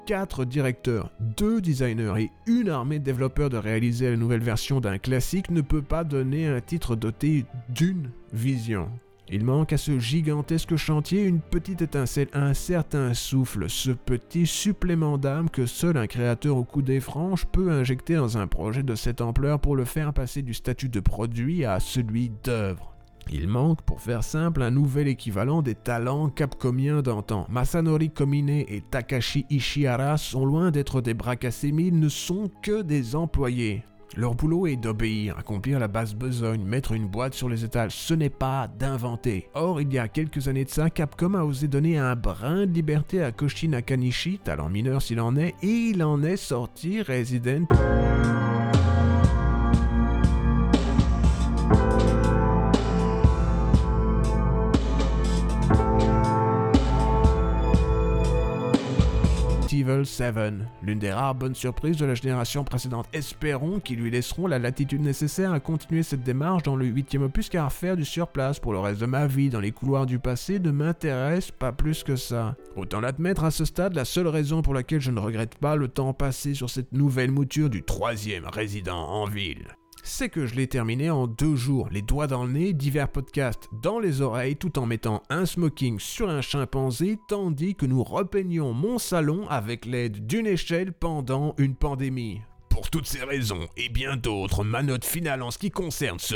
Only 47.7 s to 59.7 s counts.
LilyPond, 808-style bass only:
\new Staff \with { instrumentName = "808-style bass" } { \clef bass \time 4/4 \key a \phrygian \tempo 4 = 60 bes,,8 r8 f,8 bes,,8 bes,,8 bes,,8. bes,,8. | a,,4. a,,8 a,,4 a,,4 | a,,8 r8 a,,8 a,,8 a,,8. r8 a,,16 a,,8 | }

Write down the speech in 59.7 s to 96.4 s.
Evil 7, l'une des rares bonnes surprises de la génération précédente. Espérons qu'ils lui laisseront la latitude nécessaire à continuer cette démarche dans le huitième opus, car faire du surplace pour le reste de ma vie dans les couloirs du passé ne m'intéresse pas plus que ça. Autant l'admettre à ce stade, la seule raison pour laquelle je ne regrette pas le temps passé sur cette nouvelle mouture du troisième résident en ville. C'est que je l'ai terminé en deux jours, les doigts dans le nez, divers podcasts dans les oreilles, tout en mettant un smoking sur un chimpanzé, tandis que nous repeignions mon salon avec l'aide d'une échelle pendant une pandémie. Pour toutes ces raisons et bien d'autres, ma note finale en ce qui concerne ce